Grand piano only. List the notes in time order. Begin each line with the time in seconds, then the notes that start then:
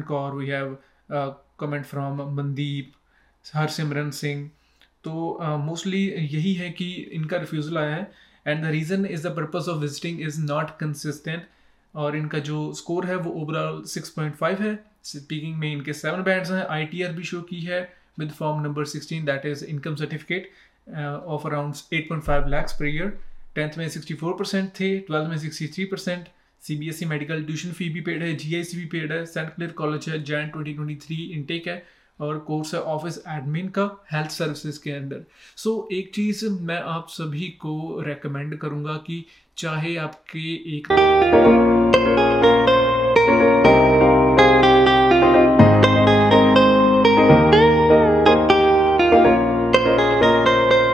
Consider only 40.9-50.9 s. Already playing: D#2 D#3 A#3 D#4 G4 A#4 C#5 D#5
41.33 A#3 D#4 G4 A#4 C#5
41.45 A#1 A#2 A#3 C#4 F4 A#4 C#5
42.05 A#3 C#4 F4 A#4 C#5
42.42 A#3 C#4 F4 A#4 F5
43.27 A#3 C#4 F4 A#4 C#5
43.40 A#3 C#4 F4 A#4 C#5
43.64 C2 C3 C4 D#4 G4 C5 D#5
44.00 C4 D#4 G4 C5 F5
44.37 C4 D#4 G4 C5 F5
45.22 C4 D#4 G4 C5 D#5
45.34 C4 D#4 G4 C5 D#5
45.59 G#1 G#2 C4 D#4 G#4 C5 D#5
45.95 C4 D#4 G#4 C5 D#5
46.32 C4 D#4 G#4 C5 D#5
47.17 C4 D#4 G#4 C5 D#5
47.29 D#2 D#3 A#3 D#4 G4 A#4 D#5
47.90 A#3 D#4 G4 A#4 D#5
48.27 A#3 D#4 G4 A#4 C5
49.12 A#3 D#4 G4 A#4 F5
49.24 A#1 A#2 A#3 C#4 F4 A#4 C#5
49.85 A#3 C#4 F4 A#4 D#5
50.21 A#3 C#4 F4 A#4 D#5